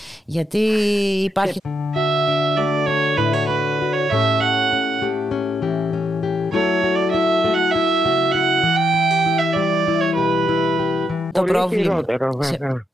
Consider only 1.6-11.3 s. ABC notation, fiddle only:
X:1
M:4/4
L:1/16
Q:1/4=99
K:D
V:1 name="Fiddle"
z2 e4 d2 c2 B c B3 c | e2 f4 z8 z2 | c3 d e3 f e4 f3 g- | g3 e d3 c B6 z2 |]